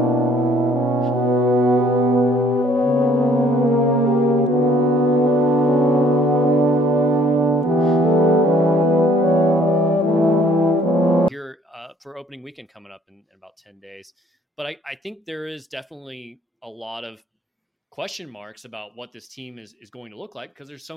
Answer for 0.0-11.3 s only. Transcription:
Already playing: B2 A#3 D4 E4
0.33 E4
0.74 C#4
1.14 B3 F#4
1.78 G4
2.64 C#5
2.84 C#3 A#3
3.46 B4
3.67 A#3 A#4
4.06 G4
4.47 D3 B3 F#4
5.27 D4
5.66 C#4
6.05 B3
6.45 D4
7.63 E3 B3 G4
8.04 G3 A4
8.44 E3 C#4 B4
8.84 G3 B3
9.24 E3 C#5
9.62 G3 D5
10.02 E3 A3 E4
10.43 G3
10.83 F3 G#3 B3 C#5
11.24 B3

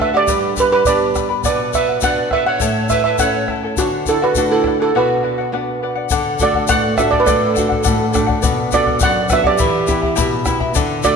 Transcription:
Already playing: D3 A3 D4 F#4
0.00 A4 B4 D5 E5 F#5, bombo rim, bombo low
0.13 G4 D5 F#5
0.28 G2 G4 B4 D5 G5 B5, bombo low, shaker
0.56 G4 B4 D5 G5 B5, bombo low, shaker
0.72 G4 B4 D5 B5
0.85 B3 D4 G4 B4 D5 G5 B5, bombo low, shaker
1.15 B4 D5 G5 B5, bombo rim, bombo low, shaker
1.29 B4 D5 B5
1.44 B2 B4 D5 F#5, bombo low, shaker
1.73 B4 D5 E5 F#5, bombo low, shaker
1.88 D5 F#5
2.01 B3 D4 F#4 B4 D5 F#5, bombo low, shaker
2.31 B4 D5 E5 F#5, bombo rim, bombo low
2.46 C#5 D5 F#5
2.60 A2 E4 A4 C#5 E5 A5, bombo low, shaker
2.89 E4 A4 B4 E5 A5, bombo low, shaker
3.04 E4 A4 B4 E5 A5
3.18 A3 C#4 E4 A4 C#5 E5 F#5 A5, bombo low, shaker
3.48 E4 A4 E5 A5, bombo rim, bombo low
3.63 E4 A4 A5
3.77 D3 D4 F#4 A4 D5 F#5, bombo low, shaker
4.06 E4 A4 D5 F#5, bombo low, shaker
4.21 F#4 B4 D5 F#5
4.35 A3 D4 F#4 A4 D5 F#5, bombo low, shaker
4.50 E4 A4
4.64 A4 D5 F#5, bombo rim, bombo low
4.80 E4 A4 D5 F#5
4.95 B2 F#4 B4 D5 F#5
5.23 B4 D5 F#5
5.38 D5 F#5
5.52 B3 D4 F#4 B4 D5 F#5
5.82 B4 D5 F#5
5.95 D5 F#5
6.10 D3 A4 D5 F#5, bombo low, shaker
6.39 A3 D4 F#4 A4 D5 F#5, bombo low, shaker
6.54 D5 F#5, bombo low
6.68 A2 A4 D5 F#5, bombo low, shaker
6.96 A3 D4 F#4 A4 B4 D5 E5 F#5, bombo rim, bombo low, shaker
7.10 A4 D5 F#5, bombo low
7.19 G4 B4
7.23 A4 D5 F#5, bombo low, shaker
7.28 A2
7.54 A3 A4 D5 F#5, bombo low, shaker
7.58 D4 F#4
7.69 D5 F#5, bombo low
7.83 A2 A4 D5 F#5, bombo low, shaker
8.12 A3 D4 F#4 A4 D5 F#5, bombo rim, bombo low, shaker
8.27 D5 F#5, bombo low
8.42 B2 B4 D5 F#5, bombo low, shaker
8.72 B3 D4 F#4 A4 B4 D5 F#5, bombo low, shaker
8.86 D5 F#5, bombo low
9.00 F#2 B4 D5 F#5, bombo low, shaker
9.29 B3 D4 F#4 B4 D5 F#5, bombo rim, bombo low, shaker
9.33 E5
9.44 G4 D5 F#5, bombo low
9.58 E3 E4 G4 E5 G5 B5, bombo low, shaker
9.87 B3 E4 G4 E5 G5 B5, bombo low, shaker
10.02 E4 E5 B5, bombo low
10.16 B2 E4 G4 E5 G5 B5, bombo low, shaker
10.45 B3 E4 G4 E5 G5 B5, bombo rim, bombo low, shaker
10.60 E4 E5 B5, bombo low
10.75 D3 A4 D5 F#5, bombo low, shaker
11.03 A3 D4 F#4 A4 D5 F#5, bombo low, shaker

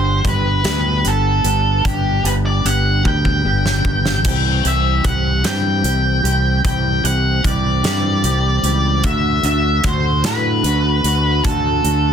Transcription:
Already playing: G1 G3 D4 G4 C5
0.24 G1 G3 B3 D4 G4 B4, kick, closed hi-hat
0.64 D2 G3 B3 D4 G4, snare, closed hi-hat
1.04 G1 G3 B3 D4 G4 A4, closed hi-hat
1.44 G1 G3 B3 D4 G4, closed hi-hat
1.85 G1 G3 B3 D4 G4, kick, closed hi-hat
2.24 G1 G3 B3 D4 G4 B4, closed hi-hat
2.45 D5
2.65 G1 G3 B3 D4 G4 F#5, closed hi-hat
3.04 D2 G3 B3 D4 G4 G5, kick
3.25 kick
3.44 G1 G3 B3 D4 G4
3.66 snare
3.84 G3 B3 D4 G4, kick
4.06 snare
4.25 C2 E3 G3 C4 G4 G5, kick, closed hi-hat, crash
4.64 C2 E3 G3 C4 G4 E5, closed hi-hat
5.04 C2 E3 G3 C4 G4 F#5, kick, closed hi-hat
5.44 G2 E3 G3 C4 G4 G5, snare, closed hi-hat
5.84 C2 E3 G3 C4 G4, closed hi-hat
6.24 C2 E3 G3 C4 G4, closed hi-hat
6.64 C2 E3 G3 C4 G4 G5, kick, closed hi-hat
7.04 C2 E3 G3 C4 G4 F#5, closed hi-hat
7.44 C2 E3 G3 C4 G4 D5, kick, closed hi-hat
7.84 G2 E3 G3 C4 G4, snare, closed hi-hat
8.24 C2 E3 G3 C4 G4, closed hi-hat
8.63 C#2 E3 G3 C4 G4, closed hi-hat
9.04 D2 D3 A3 D4 F#4 E5, kick, closed hi-hat
9.43 D2 D3 A3 D4 F#4 E5, closed hi-hat
9.84 D2 D3 A3 D4 F#4 C5, kick, closed hi-hat
10.24 A2 D3 A3 D4 F#4 B4, snare, closed hi-hat
10.64 D2 D3 A3 D4 F#4, closed hi-hat
11.04 D2 D3 A3 D4 F#4, closed hi-hat
11.44 D2 D3 A3 D4 F#4 A4, kick, closed hi-hat
11.84 D2 D3 A3 D4 F#4, closed hi-hat

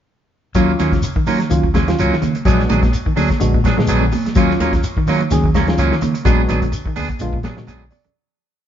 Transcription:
0.55 D#2 F#3 A#3 C#4 F4, kick, closed hi-hat, low conga, shekere
0.79 D#2 D#3 F#3 A#3 C#4 F4, snare, closed hi-hat, high conga, shekere
0.92 C#3, muted clean electric guitar stroke, kick, snare, closed hi-hat
1.02 muted clean electric guitar stroke, closed hi-hat, shekere
1.16 D#3, muted clean electric guitar stroke, kick
1.26 D#3 F#3 A#3 C#4 F4, open hi-hat, high conga, low conga, shekere
1.40 muted clean electric guitar stroke, snare, closed hi-hat
1.50 C#2 D#3 F#3 C#4 F4, closed hi-hat, shekere
1.63 D#2, muted clean electric guitar stroke, kick
1.74 C#3 F#3 A#3 C#4 F4, kick, snare, closed hi-hat, high conga, shekere
1.87 D#3 F#3 C#4 F4, muted clean electric guitar stroke, snare, closed hi-hat
1.99 C#2 F#3 A#3 C#4 F4, closed hi-hat, shekere
2.12 D#3, snare
2.22 C#3 D#3, muted clean electric guitar stroke, closed hi-hat, high conga, low conga, shekere
2.35 muted clean electric guitar stroke, closed hi-hat
2.45 A#1 F#3 G#3 B3 D4 F#4 G#4, kick, closed hi-hat, shekere
2.60 snare
2.69 A#1 D#3 F#3 B3 D4 G#4, closed hi-hat, high conga, shekere
2.82 muted clean electric guitar stroke, kick, snare, closed hi-hat, high conga
2.92 muted clean electric guitar stroke, closed hi-hat, shekere
3.06 D#3, muted clean electric guitar stroke, kick
3.16 D2 D3 F#3 D4 G#4, open hi-hat, high conga, low conga, shekere
3.30 muted clean electric guitar stroke, kick, snare, closed hi-hat
3.40 A#1 D3 G#3 B3 D4 F#4, closed hi-hat, shekere
3.54 A#2, muted clean electric guitar stroke, kick
3.64 B2 F#3 B3 D4 G#4, kick, snare, closed hi-hat, high conga, shekere
3.77 A#2 D3 G#3 B3 D4 G#4, muted clean electric guitar stroke, snare
3.87 A#1 F#3 B3 D4 G#4, closed hi-hat, shekere
4.01 D3
4.12 B2, muted clean electric guitar stroke, open hi-hat, high conga, low conga, shekere
4.26 muted clean electric guitar stroke, muted fingered electric bass stroke, snare, closed hi-hat
4.35 D#2 F#3 A#3 C#4 F4, kick, closed hi-hat, low conga, shekere
4.51 snare
4.59 D#2 D#3 F#3 A#3 C#4 F4, closed hi-hat, high conga, shekere
4.73 muted clean electric guitar stroke, kick, snare, closed hi-hat
4.83 muted clean electric guitar stroke, closed hi-hat, shekere
4.97 D#3, muted clean electric guitar stroke, kick
5.06 D#3 F#3 A#3 C#4 F4, open hi-hat, high conga, low conga, shekere
5.20 muted clean electric guitar stroke, closed hi-hat
5.30 C#2 D#3 F#3 C#4 G#4, snare, closed hi-hat, high conga, shekere
5.44 D#2, muted clean electric guitar stroke, kick
5.54 C#3 F#3 A#3 C#4 F4, kick, snare, closed hi-hat, high conga, shekere
5.68 D#3 F#3 C#4 F4, muted clean electric guitar stroke, snare, closed hi-hat
5.78 C#2 F#3 A#3 C#4 F4, closed hi-hat, shekere
5.92 D#3, snare
6.01 C#3 D#3, muted clean electric guitar stroke, closed hi-hat, high conga, low conga, shekere
6.14 muted clean electric guitar stroke, closed hi-hat
6.25 A#1 F#3 G#3 B3 D4 F#4 G#4, kick, closed hi-hat, low conga, shekere
6.48 A#1 D#3 F#3 B3 D4 G#4, closed hi-hat, high conga, shekere
6.61 D3, muted clean electric guitar stroke, kick, closed hi-hat
6.72 muted clean electric guitar stroke, closed hi-hat, shekere
6.85 D#3, muted clean electric guitar stroke, kick
6.96 D2 B3 D4 G#4, open hi-hat, high conga, low conga, shekere
7.09 muted clean electric guitar stroke, kick, closed hi-hat
7.19 A#1 D3 G#3 B3 D4 F4, closed hi-hat, shekere
7.33 A#2, muted clean electric guitar stroke, kick
7.43 B2 F#3 B3 D4 G#4, kick, snare, closed hi-hat, high conga, low conga, shekere
7.57 A#2 D3 G#3 B3 D4 F#4, muted clean electric guitar stroke, snare
7.67 A#1 F#3 B3 D4 G#4 F#5, closed hi-hat, high conga, shekere
7.81 D3
7.90 B2 D5, muted clean electric guitar stroke, open hi-hat, low conga, shekere
8.04 muted clean electric guitar stroke, closed hi-hat, low conga

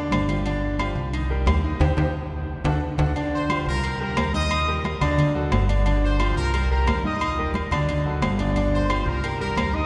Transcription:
Already playing: D3 D4 D5
0.11 G1, high conga, low timbale, low agogo
0.28 F3 F4 G4, high conga, low agogo
0.45 D3 D4 D5, high conga, low agogo
0.62 high conga
0.79 F3 F4 G4, high conga, low timbale, low agogo
0.95 C2
1.13 D#3 D#4 D#5, high conga, low agogo
1.30 G3 G4 A#4, high conga
1.46 D#2, high conga, low timbale, low agogo
1.64 D#3 D#4 D#5
1.80 D#2 C4 D#4 G4, low conga, high timbale
1.97 D#2 C4 D#4 G4, low conga, high timbale
2.64 D2 D4 F#4 A4, low conga, high timbale
2.98 D2 D4 F#4 A4, low conga, high timbale
3.15 D3 D4 D5, high conga, low agogo
3.33 C5 C6, high conga
3.49 F3 F4 G4, high conga, low timbale, low agogo
3.66 C2 A#4 A#5
3.83 G3 G4 A#4, high conga, low agogo
4.00 G3 G4 A#4 A#5, high conga
4.16 D#2, high conga, low timbale, low agogo
4.34 D#3 D#4 D#5 D#6, high conga
4.51 high conga, low agogo
4.67 G3 G4 A#4, high conga
4.84 high conga, low timbale, low agogo
5.01 D2 D3 D4 D5, low conga, low agogo
5.18 high conga, low conga, low agogo
5.35 F#3 F#4 A4, high conga
5.51 G1, high conga, low timbale, low agogo
5.69 D3 D4 D5, high conga, low agogo
5.85 D3 D4 D5, high conga, low agogo
6.03 C5 C6, high conga
6.19 F3 F4 G4, high conga, low timbale, low agogo
6.36 C2 A#4 A#5
6.53 G3 G4 A#4, high conga, low agogo
6.70 G3 G4 A#4 A#5, high conga
6.87 D#2, high conga, low timbale, low agogo
7.04 D#3 D#4 D#5 D#6, high conga
7.21 high conga, low agogo
7.37 G3 G4 A#4, high conga
7.54 high conga, low timbale, low agogo
7.71 D2 D3 D4 D5, low conga, low agogo
7.88 high conga, low conga, low agogo
8.05 F#3 F#4 A4, high conga
8.22 G1, high conga, low timbale, low agogo
8.39 D3 D4 D5, low agogo
8.55 D3 D4 D5, high conga, low agogo
8.72 C5 C6, high conga
8.89 F3 F4 G4, high conga, low timbale, low agogo
9.06 C2 A#4 A#5
9.23 G3 G4 A#4, high conga, low agogo
9.40 G3 G4 A#4 A#5, high conga
9.56 D#2, high conga, low timbale, low agogo
9.73 D#3 D#4 D#5 D#6, high conga

